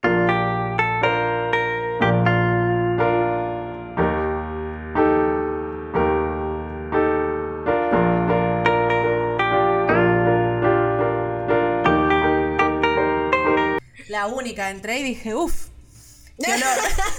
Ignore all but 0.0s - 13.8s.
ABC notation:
X:1
M:4/4
L:1/16
Q:1/4=122
K:Bb
V:1 name="Clean electric guitar"
F2 G4 A2 B4 B4 | G2 F8 z6 | z16 | z16 |
z6 B2 B4 G4 | F8 z8 | G2 G4 G2 B4 c2 B2 |]
V:2 name="Grand piano"
[DFB]6 z2 [DFc]6 z2 | [DFB]6 z2 [DFB]6 z2 | [EGB]6 z2 [EGA]6 z2 | [EGB]6 z2 [EGA]6 [DFB]2 |
[DFB]2 z [DFB]2 z [DFB]2 z [DFB]3 z [DFG]2 z | [DFB]2 z [DFB]2 z [DFG]2 z [DFB]3 z [DFB]2 z | [EGB]2 z [EGB]2 z [EGB]2 z [EGc]3 z [EGB]2 z |]
V:3 name="Grand piano" clef=bass
[B,,,B,,]16 | [B,,,B,,]16 | [E,,E,]16 | [E,,E,]12- [E,,E,]2 z2 |
[B,,,B,,]16 | [B,,,B,,]16 | [E,,E,]16 |]